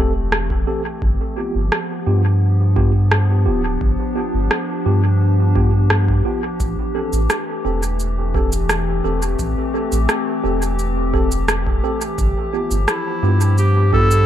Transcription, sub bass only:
0.00 0.64 E1 medium
1.02 1.18 G1 medium
1.55 1.70 G1 medium
2.07 3.48 G2 loud
3.46 3.77 D1 loud
3.81 3.97 G1 medium
4.34 4.49 G1 medium
4.86 6.22 G2 medium
6.60 6.76 A1 medium
7.13 7.28 A1 medium
7.65 9.01 E1 medium
9.04 9.35 E1 loud
9.39 9.55 A1 medium
9.92 10.07 A1 medium
10.44 11.80 E1 loud
12.18 12.34 G1 medium
12.71 12.86 G1 medium
13.23 14.25 G2 loud

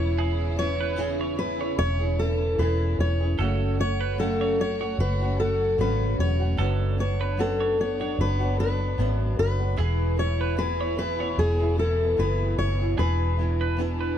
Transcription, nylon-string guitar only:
0.00 0.55 E3 medium
0.00 0.57 C#4 medium
0.00 0.57 E4 medium
0.00 0.58 G#4 medium
0.57 0.95 E3 medium
0.57 0.96 C#4 medium
0.57 0.97 E4 medium
0.57 0.97 G#4 medium
0.96 1.35 E3 medium
0.96 1.36 C#4 medium
0.96 1.37 E4 medium
0.96 1.38 G#4 loud
1.36 1.59 E3 medium
1.36 1.60 C#4 medium
1.36 1.59 E4 medium
1.36 1.58 G#4 medium
1.59 2.01 C#4 soft
1.59 2.00 E4 soft
1.59 1.98 G#4 soft
1.99 2.18 C#4 soft
1.99 2.19 E4 medium
1.99 2.18 G#4 medium
2.18 2.57 E3 medium
2.18 2.58 C#4 medium
2.18 2.59 E4 medium
2.58 3.20 E3 medium
2.58 3.21 C#4 medium
2.58 3.21 E4 medium
2.58 3.19 G#4 medium
3.20 3.39 C#4 soft
3.20 3.39 E4 soft
3.20 3.38 G#4 soft
3.38 3.78 F#2 medium
3.38 3.78 C#3 medium
3.38 3.77 F#3 medium
3.38 3.78 A3 medium
3.38 3.79 C#4 medium
3.38 3.79 F#4 medium
3.78 4.18 F#3 medium
3.78 4.18 A3 medium
3.78 4.19 C#4 medium
3.78 4.19 F#4 medium
4.18 4.58 F#2 medium
4.18 4.59 C#3 medium
4.18 4.57 F#3 medium
4.18 4.59 A3 medium
4.18 4.59 C#4 medium
4.18 4.59 F#4 loud
4.58 4.80 F#3 medium
4.58 4.81 A3 medium
4.58 4.80 C#4 medium
4.58 4.79 F#4 medium
4.80 5.22 F#3 soft
4.80 5.21 A3 soft
4.80 5.20 C#4 medium
4.80 5.19 F#4 medium
5.20 5.37 F#3 soft
5.20 5.38 A3 medium
5.20 5.39 C#4 medium
5.20 5.38 F#4 medium
5.38 5.78 F#3 medium
5.38 5.78 A3 medium
5.38 5.78 C#4 medium
5.38 5.79 F#4 medium
5.78 6.40 F#2 medium
5.78 6.40 C#3 medium
5.78 6.41 F#3 medium
5.78 6.41 A3 medium
5.78 6.39 C#4 medium
5.78 6.38 F#4 medium
6.39 6.57 F#3 soft
6.39 6.59 A3 soft
6.39 6.58 C#4 medium
6.39 6.58 F#4 medium
6.57 6.98 F#2 medium
6.57 6.96 F#3 medium
6.57 6.97 B3 medium
6.57 6.98 D4 medium
6.57 6.99 F#4 medium
6.98 7.37 F#3 medium
6.98 7.38 B3 medium
6.98 7.38 D4 medium
6.98 7.38 F#4 medium
7.37 7.78 F#2 medium
7.37 7.76 F#3 medium
7.37 7.77 B3 loud
7.37 7.78 D4 loud
7.37 7.79 F#4 loud
7.77 8.00 F#3 medium
7.77 8.00 B3 medium
7.77 7.99 D4 medium
7.77 7.98 F#4 medium
8.00 8.41 F#3 soft
8.00 8.40 B3 soft
8.00 8.39 D4 medium
8.00 8.38 F#4 medium
8.39 8.56 F#3 medium
8.39 8.58 B3 medium
8.39 8.58 D4 medium
8.39 8.58 F#4 medium
8.58 8.98 F#3 medium
8.58 8.98 B3 medium
8.58 8.99 D4 medium
8.58 8.99 F#4 medium
8.98 9.60 F#2 medium
8.98 9.61 F#3 medium
8.98 9.60 B3 medium
8.98 9.59 D4 medium
8.98 9.58 F#4 loud
9.59 9.76 F#3 soft
9.59 9.76 B3 medium
9.59 9.78 D4 medium
9.59 9.78 F#4 medium
9.76 10.15 E3 medium
9.76 10.16 B3 medium
9.76 10.18 E4 medium
9.76 10.19 G#4 medium
10.16 10.55 E3 medium
10.16 10.56 B3 medium
10.16 10.57 E4 medium
10.16 10.57 G#4 medium
10.57 10.95 E3 medium
10.57 10.96 B3 medium
10.57 10.97 E4 medium
10.57 10.98 G#4 medium
10.96 11.19 E3 medium
10.96 11.20 B3 medium
10.96 11.19 E4 medium
10.96 11.17 G#4 medium
11.18 11.61 B3 soft
11.18 11.59 E4 soft
11.18 11.57 G#4 medium
11.58 11.76 B3 soft
11.58 11.77 E4 medium
11.58 11.77 G#4 medium
11.76 12.16 E3 medium
11.76 12.17 B3 medium
11.76 12.17 E4 medium
12.17 12.80 E3 medium
12.17 12.80 B3 medium
12.17 12.79 E4 medium
12.17 12.78 G#4 medium
12.79 12.97 B3 soft
12.79 12.97 E4 soft
12.79 12.98 G#4 soft
12.97 13.36 E3 medium
12.97 13.37 B3 medium
12.97 13.38 E4 medium
12.97 13.39 G#4 medium
13.37 13.76 E3 medium
13.37 13.77 B3 medium
13.37 13.78 E4 medium
13.37 13.78 G#4 medium
13.77 14.16 E3 medium
13.77 14.17 B3 medium
13.77 14.17 E4 loud
13.77 14.17 G#4 medium

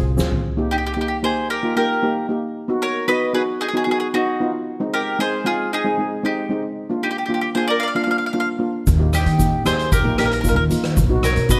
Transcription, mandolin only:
0.71 0.79 D#4 medium
0.71 0.77 G4 medium
0.78 0.85 G4 medium
0.86 0.92 G4 medium
0.94 1.00 G4 medium
1.01 1.07 G4 medium
1.08 1.16 G4 medium
1.24 1.49 G#4 medium
1.24 1.50 C5 medium
1.50 1.75 G4 medium
1.50 1.75 A#4 loud
1.77 2.26 G4 medium
1.77 2.25 A#4 medium
2.82 3.06 A#4 medium
2.82 3.07 C#5 loud
3.08 3.33 B4 medium
3.08 3.34 D#5 loud
3.34 3.42 G#4 medium
3.34 3.41 B4 medium
3.61 3.68 D#4 medium
3.61 3.67 G#4 medium
3.69 3.76 G#4 medium
3.77 3.83 G#4 medium
3.84 3.90 G#4 medium
3.91 3.99 G#4 medium
4.00 4.07 G#4 medium
4.14 4.51 D#4 medium
4.14 4.51 F#4 medium
4.94 5.18 G4 medium
4.94 5.20 A#4 loud
5.20 5.44 G#4 medium
5.20 5.47 C5 loud
5.46 5.70 F4 medium
5.46 5.73 G#4 medium
5.73 6.21 D#4 medium
5.73 6.25 G#4 loud
6.25 6.61 D#4 medium
6.25 6.62 G4 medium
7.03 7.10 D#4 medium
7.03 7.10 G4 medium
7.11 7.17 G4 medium
7.18 7.24 G4 medium
7.26 7.33 G4 medium
7.34 7.40 G4 medium
7.41 7.49 G4 medium
7.55 7.69 G#4 medium
7.55 7.67 C5 medium
7.68 7.82 A#4 medium
7.68 7.82 D5 medium
7.80 7.89 D5 medium
7.80 7.86 F5 loud
7.88 7.94 F5 medium
7.96 8.02 F5 medium
8.04 8.10 F5 medium
8.11 8.17 F5 medium
8.18 8.25 F5 medium
8.26 8.32 F5 medium
8.33 8.39 F5 medium
8.40 8.48 F5 medium
9.13 9.62 D#4 medium
9.13 9.63 G4 medium
9.66 9.90 G#4 medium
9.66 9.92 C5 loud
9.92 10.17 G4 medium
9.92 10.17 A#4 loud
10.18 10.26 G4 medium
10.18 10.24 A#4 medium
10.25 10.32 A#4 medium
10.33 10.40 A#4 medium
10.41 10.48 A#4 medium
10.49 10.55 A#4 medium
10.56 10.63 A#4 medium
11.24 11.48 A#4 medium
11.24 11.51 C#5 loud
11.50 11.59 B4 medium
11.50 11.59 D#5 loud

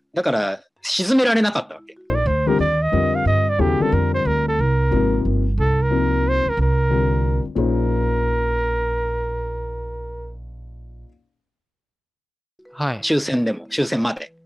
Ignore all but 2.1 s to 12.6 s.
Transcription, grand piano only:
2.47 2.58 D3 medium
2.47 2.58 G3 medium
2.47 2.58 C4 medium
2.47 2.58 F4 medium
2.47 2.58 G4 medium
2.92 3.42 D3 soft
2.92 3.43 G3 soft
2.92 3.43 C4 soft
2.92 3.43 F4 medium
2.92 3.43 A#4 medium
3.58 3.78 C#3 medium
3.58 3.78 F#3 medium
3.58 3.78 B3 soft
3.58 3.78 E4 soft
3.58 3.78 A4 medium
3.80 4.51 D3 medium
3.80 4.51 G3 medium
3.80 4.51 C4 medium
3.80 4.52 F4 soft
3.80 4.52 A#4 medium
4.91 5.42 C3 medium
4.91 5.42 F3 soft
4.91 5.42 A#3 soft
4.91 5.42 D#4 soft
4.91 5.42 A#4 medium
5.91 6.41 C3 medium
5.91 6.41 F3 soft
5.91 6.41 A#3 soft
5.91 6.42 D#4 soft
5.91 6.42 A#4 medium
6.90 7.41 D3 soft
6.90 7.41 G3 soft
6.90 7.41 C4 soft
6.90 7.41 F4 soft
6.90 7.41 A#4 soft
7.55 11.06 A#2 medium
7.55 11.06 F3 soft
7.55 11.06 C#4 soft
7.55 11.06 D#4 soft
7.55 11.07 G#4 soft
7.55 11.07 C5 medium

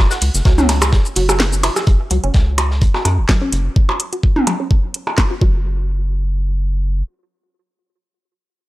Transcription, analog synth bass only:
0.22 0.30 C#2 medium
0.35 0.42 F#1 loud
0.45 0.99 C#2 medium
1.16 1.69 F#1 medium
1.87 1.96 F#1 loud
2.11 2.19 C#2 medium
2.24 2.31 F#1 loud
2.34 2.88 C#2 medium
3.05 3.20 F#2 loud
3.18 3.25 F#1 medium
3.53 3.69 F#1 loud
5.41 7.03 F#1 medium

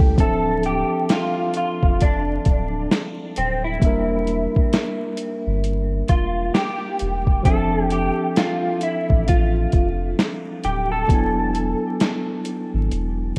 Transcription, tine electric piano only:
0.00 0.18 G3 medium
0.00 0.19 A3 medium
0.00 0.19 C#4 medium
0.00 0.19 E4 medium
0.00 0.20 A4 medium
0.16 3.77 F3 medium
0.16 3.78 C4 medium
0.16 3.79 D4 medium
0.21 3.80 A4 medium
0.21 3.79 E5 medium
3.80 7.41 G3 medium
3.80 7.41 A#3 medium
3.80 7.42 D4 medium
3.85 7.44 A#4 medium
3.85 7.43 E5 medium
7.43 11.04 F3 medium
7.43 11.05 C4 medium
7.43 11.06 D4 medium
7.48 11.07 A4 medium
7.48 11.07 E5 medium
11.08 13.39 F#3 medium
11.08 13.39 B3 medium
11.08 13.39 D4 medium
11.12 13.39 E4 medium
11.12 13.39 G#5 medium

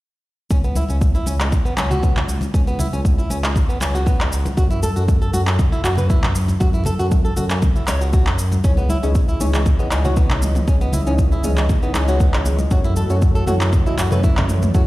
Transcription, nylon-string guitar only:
0.51 0.58 C#4 medium
0.64 0.76 B3 medium
0.76 0.84 E4 medium
0.90 0.96 C#4 medium
1.15 1.26 E4 medium
1.27 1.34 C#4 medium
1.40 1.47 G#3 medium
1.65 1.77 B3 medium
1.77 1.90 C#4 medium
1.91 2.02 F#4 medium
2.03 2.16 B3 medium
2.54 2.61 C#4 medium
2.68 2.79 B3 medium
2.79 2.87 E4 medium
2.93 3.00 C#4 medium
3.18 3.29 E4 medium
3.30 3.38 C#4 medium
3.44 3.50 G#3 medium
3.69 3.81 B3 medium
3.81 3.93 C#4 medium
3.95 4.06 F#4 medium
4.06 4.19 B3 medium
4.57 4.65 F#4 medium
4.71 4.82 E4 medium
4.83 4.90 A4 medium
4.96 5.03 F#4 medium
5.22 5.33 A4 medium
5.34 5.41 F#4 medium
5.47 5.54 C#4 medium
5.72 5.84 E4 medium
5.84 5.97 F#4 medium
5.98 6.09 B4 medium
6.10 6.23 E4 medium
6.60 6.68 F#4 medium
6.74 6.85 E4 medium
6.86 6.93 A4 medium
6.99 7.06 F#4 medium
7.25 7.36 A4 medium
7.37 7.44 F#4 medium
7.50 7.57 C#4 medium
7.76 7.87 E4 medium
7.88 8.00 C#5 medium
8.01 8.12 F#4 medium
8.14 8.26 F#4 medium
8.64 8.71 C#4 medium
8.78 8.89 B3 medium
8.90 8.97 E4 medium
9.03 9.10 C#4 medium
9.29 9.39 E4 medium
9.40 9.48 C#4 medium
9.54 9.60 G#3 medium
9.79 9.91 B3 medium
9.91 10.03 C#4 medium
10.05 10.16 F#4 medium
10.17 10.30 B3 medium
10.68 10.75 C#4 medium
10.81 10.93 B3 medium
10.93 11.00 E4 medium
11.07 11.13 C#4 medium
11.32 11.43 E4 medium
11.44 11.51 C#4 medium
11.57 11.64 G#3 medium
11.83 11.94 B3 medium
11.95 12.07 C#4 medium
12.09 12.20 F#4 medium
12.21 12.33 B3 medium
12.71 12.78 F#4 medium
12.85 12.96 E4 medium
12.97 13.04 A4 medium
13.10 13.16 F#4 medium
13.35 13.46 A4 medium
13.47 13.55 F#4 medium
13.61 13.67 C#4 medium
13.86 13.98 E4 medium
13.98 14.10 F#4 medium
14.12 14.23 B4 medium
14.24 14.37 E4 medium
14.75 14.82 F#4 medium

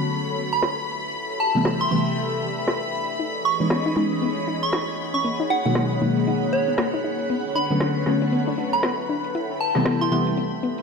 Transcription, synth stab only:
0.00 1.13 D3 medium
0.00 1.13 F#3 medium
0.00 1.13 A3 medium
0.00 1.13 B3 medium
0.00 1.13 C#4 medium
1.55 1.89 C3 medium
1.55 1.89 E3 medium
1.55 1.89 G3 medium
1.55 1.89 A3 medium
1.55 1.89 B3 medium
1.91 3.18 C3 medium
1.91 3.18 E3 medium
1.91 3.18 G3 medium
1.91 3.18 A3 medium
1.91 3.18 B3 medium
3.60 3.94 E3 medium
3.60 3.94 G#3 medium
3.60 3.94 B3 medium
3.60 3.94 C#4 medium
3.60 3.94 D#4 medium
3.96 5.23 E3 medium
3.96 5.23 G#3 medium
3.96 5.23 B3 medium
3.96 5.24 C#4 medium
3.96 5.24 D#4 medium
5.65 5.99 B2 medium
5.65 5.99 D#3 medium
5.65 5.99 F#3 medium
5.65 5.99 G#3 medium
5.65 5.99 A#3 medium
6.01 7.28 B2 medium
6.01 7.28 D#3 medium
6.01 7.29 F#3 medium
6.01 7.29 G#3 medium
6.01 7.29 A#3 medium
7.70 8.04 D3 medium
7.70 8.04 F#3 medium
7.70 8.04 A3 medium
7.70 8.04 B3 medium
7.70 8.04 C#4 medium
8.06 9.33 D3 medium
8.06 9.34 F#3 medium
8.06 9.34 A3 medium
8.06 9.34 B3 medium
8.06 9.34 C#4 medium
9.76 10.09 C3 medium
9.76 10.09 E3 medium
9.76 10.09 G3 medium
9.76 10.09 A3 medium
9.76 10.09 B3 medium
10.11 10.82 C3 medium
10.11 10.82 E3 medium
10.11 10.82 G3 medium
10.11 10.82 A3 medium
10.11 10.82 B3 medium

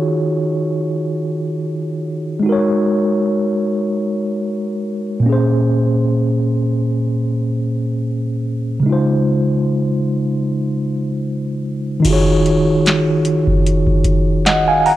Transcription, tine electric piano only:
0.00 2.39 D#3 medium
0.00 2.40 D#4 medium
0.00 2.41 F4 medium
0.00 2.42 F#4 medium
0.00 2.44 G#4 medium
0.00 2.45 C#5 medium
2.40 5.18 G#3 medium
2.40 5.20 D#4 medium
2.46 5.21 F#4 medium
2.46 5.23 A#4 medium
2.52 5.25 C#5 medium
5.20 8.38 A#2 medium
5.20 8.40 A#3 medium
5.26 8.41 C#4 medium
5.26 8.43 G#4 medium
5.32 8.45 C5 medium
8.80 11.98 C#3 medium
8.80 12.00 G#3 medium
8.86 12.01 D#4 medium
8.86 12.03 F4 medium
8.93 12.05 C5 medium
12.00 14.96 D#3 medium
12.00 14.96 D#4 medium
12.05 14.96 F4 medium
12.05 14.96 F#4 medium
12.10 14.96 G#4 medium
12.10 14.96 C#5 medium
14.46 14.67 D#5 medium
14.46 14.66 F#5 medium
14.68 14.85 F5 medium
14.68 14.84 G#5 medium
14.86 14.96 F#5 medium
14.86 14.96 A#5 medium

